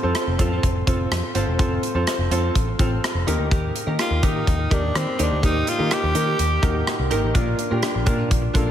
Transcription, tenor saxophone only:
0, 0, Header, 1, 2, 480
1, 0, Start_track
1, 0, Tempo, 480000
1, 1592, Time_signature, 4, 2, 24, 8
1, 8703, End_track
2, 0, Start_track
2, 0, Title_t, "Tenor saxophone"
2, 0, Program_c, 0, 66
2, 4006, Note_on_c, 0, 65, 82
2, 4248, Note_on_c, 0, 63, 80
2, 4263, Note_off_c, 0, 65, 0
2, 4731, Note_on_c, 0, 62, 80
2, 4746, Note_off_c, 0, 63, 0
2, 4974, Note_on_c, 0, 60, 80
2, 4989, Note_off_c, 0, 62, 0
2, 5203, Note_off_c, 0, 60, 0
2, 5220, Note_on_c, 0, 62, 81
2, 5430, Note_off_c, 0, 62, 0
2, 5452, Note_on_c, 0, 63, 92
2, 5689, Note_on_c, 0, 65, 87
2, 5704, Note_off_c, 0, 63, 0
2, 5930, Note_on_c, 0, 67, 90
2, 5945, Note_off_c, 0, 65, 0
2, 6881, Note_off_c, 0, 67, 0
2, 8703, End_track
0, 0, End_of_file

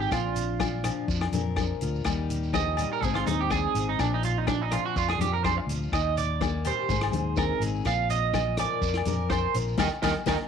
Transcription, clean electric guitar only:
0, 0, Header, 1, 3, 480
1, 0, Start_track
1, 0, Tempo, 483481
1, 119, Time_signature, 4, 2, 24, 8
1, 10403, End_track
2, 0, Start_track
2, 0, Title_t, "Clean electric guitar"
2, 0, Program_c, 0, 27
2, 4, Note_on_c, 0, 67, 85
2, 114, Note_off_c, 0, 67, 0
2, 118, Note_on_c, 0, 65, 59
2, 1041, Note_off_c, 0, 65, 0
2, 2525, Note_on_c, 0, 75, 85
2, 2867, Note_off_c, 0, 75, 0
2, 2905, Note_on_c, 0, 70, 75
2, 3008, Note_off_c, 0, 70, 0
2, 3008, Note_on_c, 0, 68, 81
2, 3131, Note_off_c, 0, 68, 0
2, 3131, Note_on_c, 0, 65, 84
2, 3239, Note_off_c, 0, 65, 0
2, 3243, Note_on_c, 0, 63, 93
2, 3368, Note_off_c, 0, 63, 0
2, 3382, Note_on_c, 0, 67, 90
2, 3487, Note_off_c, 0, 67, 0
2, 3491, Note_on_c, 0, 68, 94
2, 3832, Note_off_c, 0, 68, 0
2, 3864, Note_on_c, 0, 63, 83
2, 3969, Note_off_c, 0, 63, 0
2, 3983, Note_on_c, 0, 62, 68
2, 4099, Note_off_c, 0, 62, 0
2, 4112, Note_on_c, 0, 63, 89
2, 4213, Note_off_c, 0, 63, 0
2, 4218, Note_on_c, 0, 65, 91
2, 4347, Note_off_c, 0, 65, 0
2, 4347, Note_on_c, 0, 63, 71
2, 4441, Note_off_c, 0, 63, 0
2, 4445, Note_on_c, 0, 62, 84
2, 4581, Note_off_c, 0, 62, 0
2, 4581, Note_on_c, 0, 63, 85
2, 4688, Note_off_c, 0, 63, 0
2, 4694, Note_on_c, 0, 65, 84
2, 4815, Note_off_c, 0, 65, 0
2, 4822, Note_on_c, 0, 66, 104
2, 4929, Note_off_c, 0, 66, 0
2, 4939, Note_on_c, 0, 65, 89
2, 5055, Note_off_c, 0, 65, 0
2, 5059, Note_on_c, 0, 68, 97
2, 5167, Note_off_c, 0, 68, 0
2, 5175, Note_on_c, 0, 67, 103
2, 5293, Note_off_c, 0, 67, 0
2, 5297, Note_on_c, 0, 70, 85
2, 5399, Note_off_c, 0, 70, 0
2, 5403, Note_on_c, 0, 72, 74
2, 5530, Note_off_c, 0, 72, 0
2, 5892, Note_on_c, 0, 75, 75
2, 6123, Note_off_c, 0, 75, 0
2, 6133, Note_on_c, 0, 74, 78
2, 6577, Note_off_c, 0, 74, 0
2, 6622, Note_on_c, 0, 72, 93
2, 7294, Note_off_c, 0, 72, 0
2, 7329, Note_on_c, 0, 70, 77
2, 7561, Note_off_c, 0, 70, 0
2, 7811, Note_on_c, 0, 77, 94
2, 8041, Note_off_c, 0, 77, 0
2, 8047, Note_on_c, 0, 75, 95
2, 8491, Note_off_c, 0, 75, 0
2, 8535, Note_on_c, 0, 74, 90
2, 9208, Note_off_c, 0, 74, 0
2, 9235, Note_on_c, 0, 72, 84
2, 9470, Note_off_c, 0, 72, 0
2, 9720, Note_on_c, 0, 70, 76
2, 9724, Note_on_c, 0, 75, 74
2, 9729, Note_on_c, 0, 79, 70
2, 9803, Note_off_c, 0, 70, 0
2, 9803, Note_off_c, 0, 75, 0
2, 9803, Note_off_c, 0, 79, 0
2, 9955, Note_on_c, 0, 70, 101
2, 9957, Note_on_c, 0, 79, 78
2, 9958, Note_on_c, 0, 75, 94
2, 10038, Note_off_c, 0, 79, 0
2, 10039, Note_off_c, 0, 70, 0
2, 10040, Note_off_c, 0, 75, 0
2, 10200, Note_on_c, 0, 70, 101
2, 10205, Note_on_c, 0, 75, 82
2, 10208, Note_on_c, 0, 79, 87
2, 10282, Note_off_c, 0, 70, 0
2, 10282, Note_off_c, 0, 79, 0
2, 10283, Note_off_c, 0, 75, 0
2, 10403, End_track
3, 0, Start_track
3, 0, Title_t, "Muted clean electric guitar strokes"
3, 5538, Note_on_c, 9, 29, 88
3, 5637, Note_off_c, 9, 29, 0
3, 10403, End_track
0, 0, End_of_file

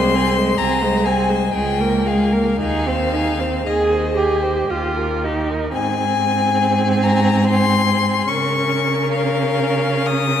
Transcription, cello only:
0, 0, Header, 1, 2, 480
1, 0, Start_track
1, 0, Key_signature, -4, "major"
1, 0, Tempo, 867052
1, 329, Tempo, 953895
1, 809, Tempo, 1045296
1, 1289, Time_signature, 3, 2, 24, 8
1, 2729, Tempo, 878477
1, 3209, Tempo, 840336
1, 4649, Tempo, 904977
1, 5323, End_track
2, 0, Start_track
2, 0, Title_t, "Cello"
2, 0, Program_c, 0, 42
2, 0, Note_on_c, 0, 36, 81
2, 270, Note_off_c, 0, 36, 0
2, 321, Note_on_c, 0, 36, 80
2, 746, Note_off_c, 0, 36, 0
2, 804, Note_on_c, 0, 37, 75
2, 1229, Note_off_c, 0, 37, 0
2, 1285, Note_on_c, 0, 39, 68
2, 1717, Note_off_c, 0, 39, 0
2, 1774, Note_on_c, 0, 39, 70
2, 2197, Note_off_c, 0, 39, 0
2, 2251, Note_on_c, 0, 39, 61
2, 2678, Note_off_c, 0, 39, 0
2, 2730, Note_on_c, 0, 44, 69
2, 4144, Note_off_c, 0, 44, 0
2, 4161, Note_on_c, 0, 49, 72
2, 5323, Note_off_c, 0, 49, 0
2, 5323, End_track
0, 0, End_of_file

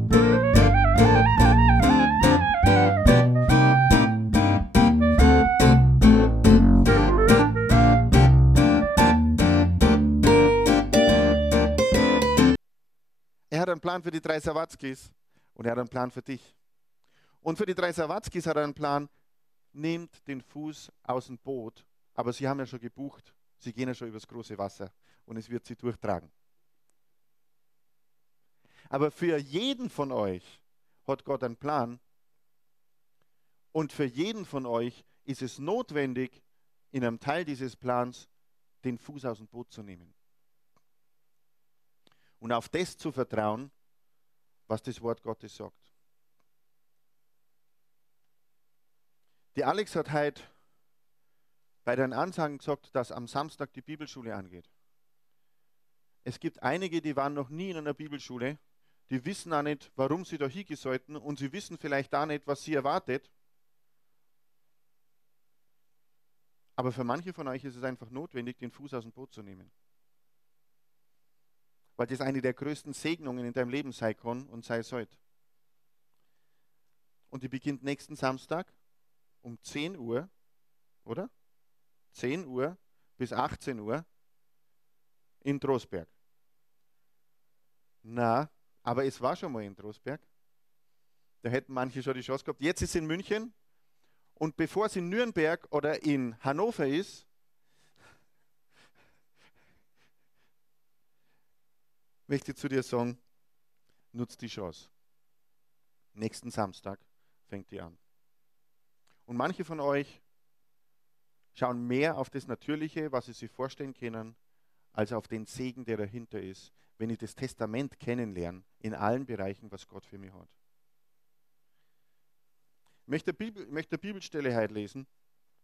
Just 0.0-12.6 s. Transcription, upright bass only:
0, 0, Header, 1, 3, 480
1, 0, Start_track
1, 0, Key_signature, -2, "minor"
1, 0, Tempo, 422238
1, 127, Time_signature, 4, 2, 24, 8
1, 14273, End_track
2, 0, Start_track
2, 0, Title_t, "Upright bass"
2, 0, Program_c, 0, 32
2, 119, Note_on_c, 0, 34, 86
2, 588, Note_off_c, 0, 34, 0
2, 607, Note_on_c, 0, 31, 92
2, 1072, Note_off_c, 0, 31, 0
2, 1087, Note_on_c, 0, 33, 92
2, 1552, Note_off_c, 0, 33, 0
2, 1564, Note_on_c, 0, 34, 104
2, 2030, Note_off_c, 0, 34, 0
2, 2039, Note_on_c, 0, 38, 89
2, 2507, Note_off_c, 0, 38, 0
2, 2515, Note_on_c, 0, 41, 86
2, 2805, Note_off_c, 0, 41, 0
2, 2988, Note_on_c, 0, 43, 82
2, 3461, Note_off_c, 0, 43, 0
2, 3472, Note_on_c, 0, 47, 95
2, 3942, Note_off_c, 0, 47, 0
2, 3954, Note_on_c, 0, 48, 83
2, 4423, Note_off_c, 0, 48, 0
2, 4434, Note_on_c, 0, 45, 81
2, 4903, Note_off_c, 0, 45, 0
2, 4921, Note_on_c, 0, 43, 88
2, 5206, Note_off_c, 0, 43, 0
2, 5403, Note_on_c, 0, 39, 100
2, 5867, Note_off_c, 0, 39, 0
2, 5887, Note_on_c, 0, 38, 93
2, 6170, Note_off_c, 0, 38, 0
2, 6362, Note_on_c, 0, 36, 93
2, 6826, Note_off_c, 0, 36, 0
2, 6835, Note_on_c, 0, 33, 94
2, 7302, Note_off_c, 0, 33, 0
2, 7326, Note_on_c, 0, 30, 112
2, 7788, Note_off_c, 0, 30, 0
2, 7798, Note_on_c, 0, 31, 90
2, 8264, Note_off_c, 0, 31, 0
2, 8274, Note_on_c, 0, 33, 86
2, 8741, Note_off_c, 0, 33, 0
2, 8756, Note_on_c, 0, 34, 91
2, 9223, Note_off_c, 0, 34, 0
2, 9231, Note_on_c, 0, 36, 106
2, 9700, Note_off_c, 0, 36, 0
2, 9720, Note_on_c, 0, 38, 98
2, 10006, Note_off_c, 0, 38, 0
2, 10196, Note_on_c, 0, 39, 100
2, 10664, Note_off_c, 0, 39, 0
2, 10673, Note_on_c, 0, 41, 90
2, 11143, Note_off_c, 0, 41, 0
2, 11155, Note_on_c, 0, 38, 109
2, 11624, Note_off_c, 0, 38, 0
2, 11630, Note_on_c, 0, 31, 81
2, 12405, Note_off_c, 0, 31, 0
2, 12589, Note_on_c, 0, 38, 84
2, 13367, Note_off_c, 0, 38, 0
2, 13549, Note_on_c, 0, 38, 86
2, 14273, Note_off_c, 0, 38, 0
2, 14273, End_track
3, 0, Start_track
3, 0, Title_t, "Muted upright bass strokes"
3, 2828, Note_on_c, 9, 29, 36
3, 2942, Note_off_c, 9, 29, 0
3, 5231, Note_on_c, 9, 29, 43
3, 5345, Note_off_c, 9, 29, 0
3, 6192, Note_on_c, 9, 29, 42
3, 6306, Note_off_c, 9, 29, 0
3, 10032, Note_on_c, 9, 29, 48
3, 10146, Note_off_c, 9, 29, 0
3, 14273, End_track
0, 0, End_of_file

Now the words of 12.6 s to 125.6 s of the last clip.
Er hat einen Plan für die drei Sawatzkis und er hat einen Plan für dich. Und für die drei Sawatzkis hat er einen Plan, nehmt den Fuß aus dem Boot, aber sie haben ja schon gebucht, sie gehen ja schon übers große Wasser und es wird sie durchtragen. Aber für jeden von euch hat Gott einen Plan und für jeden von euch ist es notwendig, in einem Teil dieses Plans den Fuß aus dem Boot zu nehmen. Und auf das zu vertrauen, was das Wort Gottes sagt. Die Alex hat heute bei den Ansagen gesagt, dass am Samstag die Bibelschule angeht. Es gibt einige, die waren noch nie in einer Bibelschule, die wissen auch nicht, warum sie da hingehen sollten und sie wissen vielleicht auch nicht, was sie erwartet. Aber für manche von euch ist es einfach notwendig, den Fuß aus dem Boot zu nehmen. Weil das eine der größten Segnungen in deinem Leben sein kann und sei sollte. Und die beginnt nächsten Samstag um 10 Uhr, oder? 10 Uhr bis 18 Uhr in Trostberg. Na, aber es war schon mal in Trostberg. Da hätten manche schon die Chance gehabt. Jetzt ist es in München. Und bevor es in Nürnberg oder in Hannover ist, möchte ich zu dir sagen, nutzt die Chance. Nächsten Samstag fängt die an. Und manche von euch schauen mehr auf das Natürliche, was sie sich vorstellen können, als auf den Segen, der dahinter ist, wenn ich das Testament kennenlerne, in allen Bereichen, was Gott für mich hat. Ich möchte, ich möchte eine Bibelstelle heute lesen,